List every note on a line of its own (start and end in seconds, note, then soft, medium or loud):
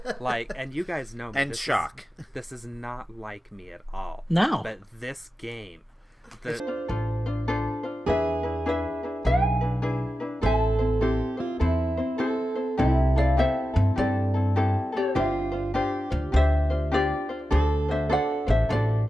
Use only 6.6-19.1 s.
6.60 8.12 C5 medium
6.60 7.45 D5 medium
6.60 7.45 F5 loud
6.67 6.88 D4 soft
6.67 6.89 F4 medium
6.67 6.89 C5 medium
6.88 7.66 A1 medium
6.88 7.26 D4 medium
6.88 7.25 F4 medium
6.88 7.26 A4 medium
6.88 7.25 C5 medium
7.26 7.47 D4 medium
7.26 7.47 F4 medium
7.26 7.48 C5 medium
7.48 7.84 D4 medium
7.48 7.84 F4 medium
7.48 7.85 A4 medium
7.48 7.82 C5 loud
7.83 8.05 D4 medium
7.83 8.07 F4 medium
7.83 8.06 C5 medium
8.06 8.84 E2 medium
8.06 8.44 D4 medium
8.06 8.43 E4 medium
8.06 10.50 G#4 medium
8.06 8.44 G#4 medium
8.06 8.42 B4 medium
8.06 8.63 B4 medium
8.06 8.67 E5 medium
8.43 8.65 D4 soft
8.43 8.65 E4 soft
8.43 8.65 B4 medium
8.66 9.03 D4 medium
8.66 9.03 E4 medium
8.66 9.03 G#4 medium
8.66 9.02 B4 medium
8.66 9.22 B4 medium
8.66 9.22 E5 medium
9.03 9.24 D4 soft
9.03 9.25 E4 soft
9.03 9.25 B4 soft
9.25 10.02 B1 medium
9.25 9.61 D4 medium
9.25 9.61 E4 medium
9.25 9.62 G#4 medium
9.25 9.60 B4 medium
9.25 10.40 E5 medium
9.25 10.45 G#5 medium
9.61 9.81 D4 soft
9.61 9.82 E4 medium
9.61 9.82 B4 medium
9.82 10.20 D4 medium
9.82 10.20 E4 medium
9.82 10.20 G#4 medium
9.82 10.19 B4 medium
10.20 10.42 D4 soft
10.20 10.41 E4 medium
10.20 10.41 B4 medium
10.41 11.20 A1 medium
10.41 10.80 C4 medium
10.41 10.79 E4 medium
10.41 10.78 A4 medium
10.41 11.04 A4 medium
10.41 10.77 C5 medium
10.41 12.17 E5 medium
10.46 12.17 A5 medium
10.79 11.00 C4 soft
10.79 11.01 E4 medium
10.79 11.00 C5 medium
11.01 11.38 C4 medium
11.01 11.37 E4 medium
11.01 11.40 G4 medium
11.01 11.37 A4 medium
11.01 11.36 C5 medium
11.37 11.59 C4 soft
11.37 11.60 E4 medium
11.37 11.60 F4 medium
11.37 11.59 C5 medium
11.60 11.99 E2 medium
11.60 11.98 C4 medium
11.60 12.22 E4 medium
11.60 11.97 E4 medium
11.60 11.97 A4 medium
11.60 11.96 C5 medium
11.97 12.17 C4 soft
11.97 12.18 E4 medium
11.97 12.17 C5 medium
12.18 12.56 C4 medium
12.18 12.55 E4 loud
12.18 12.55 A4 medium
12.18 12.75 A4 medium
12.18 12.54 C5 loud
12.55 12.77 C4 soft
12.55 12.77 E4 soft
12.55 12.78 C5 medium
12.77 13.42 C2 loud
12.77 13.16 C4 medium
12.77 15.22 E4 medium
12.77 13.16 E4 medium
12.77 13.15 G4 medium
12.77 13.15 A4 loud
13.16 13.36 C4 soft
13.16 13.37 E4 medium
13.16 13.37 A4 medium
13.16 13.38 D5 medium
13.16 13.39 F5 loud
13.37 13.75 C4 medium
13.37 13.74 E4 medium
13.37 13.75 G4 medium
13.37 13.72 A4 medium
13.37 13.94 C5 medium
13.37 13.98 E5 medium
13.74 13.90 G2 loud
13.74 13.96 C4 soft
13.74 13.97 E4 medium
13.74 13.96 A4 medium
13.96 14.74 G2 loud
13.96 14.34 C4 medium
13.96 14.34 E4 medium
13.96 14.34 G4 medium
13.96 14.33 A4 medium
13.96 14.90 A4 medium
13.96 14.97 D5 medium
14.34 14.55 C4 soft
14.34 14.56 E4 soft
14.34 14.56 A4 medium
14.56 14.93 C4 medium
14.56 14.93 E4 medium
14.56 14.93 G4 medium
14.56 14.91 A4 medium
14.92 15.15 C4 soft
14.92 15.15 E4 soft
14.92 15.15 A4 medium
14.97 16.09 G4 medium
14.97 16.09 C5 medium
15.15 15.78 G1 loud
15.15 15.53 D4 medium
15.15 15.75 F4 medium
15.15 15.52 F4 medium
15.15 15.52 G4 medium
15.15 15.50 C5 medium
15.52 15.73 D4 soft
15.52 15.74 F4 soft
15.52 15.74 C5 medium
15.74 16.11 D4 medium
15.74 16.10 F4 medium
15.74 16.11 G4 medium
15.74 17.57 G4 medium
15.74 16.09 C5 medium
16.10 16.26 D2 loud
16.10 16.32 D4 medium
16.10 16.32 F4 medium
16.10 16.33 C5 medium
16.32 17.10 D2 loud
16.32 16.70 D4 medium
16.32 16.70 F4 medium
16.32 16.70 G4 medium
16.32 16.69 C5 medium
16.36 16.90 C5 medium
16.36 16.96 E5 loud
16.70 16.91 D4 soft
16.70 16.92 F4 medium
16.70 16.92 C5 medium
16.92 17.29 D4 medium
16.92 17.29 F4 medium
16.92 17.29 G4 medium
16.92 17.39 G4 medium
16.92 17.28 C5 medium
16.92 17.38 D5 medium
17.29 17.50 D4 soft
17.29 17.51 F4 soft
17.29 17.51 C5 medium
17.50 18.14 D2 loud
17.50 17.88 D4 loud
17.50 17.89 F#4 medium
17.50 17.88 A4 medium
17.50 18.08 A4 loud
17.50 17.87 C5 loud
17.88 18.09 D4 soft
17.88 18.09 F#4 medium
17.88 18.10 C5 medium
17.88 18.10 E5 medium
18.09 18.47 D4 medium
18.09 18.47 F#4 medium
18.09 19.10 A4 loud
18.09 18.47 A4 medium
18.09 18.45 C5 medium
18.09 18.46 D5 medium
18.09 18.50 F#5 medium
18.47 18.62 A1 loud
18.47 18.68 D4 soft
18.47 18.69 F#4 soft
18.47 18.69 C5 medium
18.47 18.71 E5 medium
18.69 19.10 A1 loud
18.69 19.07 D4 medium
18.69 19.07 F#4 medium
18.69 19.06 A4 medium
18.69 19.06 C5 medium
18.69 19.10 D5 medium
18.73 19.10 A4 medium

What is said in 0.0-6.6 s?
like and you guys know me and this is- shock. this is not like me at all No. but this game the, it's